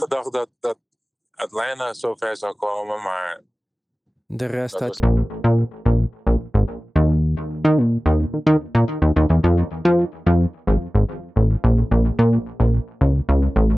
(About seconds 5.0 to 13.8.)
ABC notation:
X:1
M:4/4
L:1/16
Q:1/4=109
K:Bbm
V:1 name="Analog synth bass" clef=bass
B,,,2 z B,,2 z B,,,2 z B,,, z A,,, z2 E,,2- | E,,2 z E, B,,2 E,,2 E, E, z B,, z E,, E,, =E,, | F,,2 z F,2 z F,,2 z A,,, z A,,, z2 =A,,,2 | B,,,2 B,,,2 B,,2 z B,,,2 z D,,2 D,,2 =A,,,2 |]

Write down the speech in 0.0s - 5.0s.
gedacht dat, dat Atlanta zo ver zou komen, maar de rest had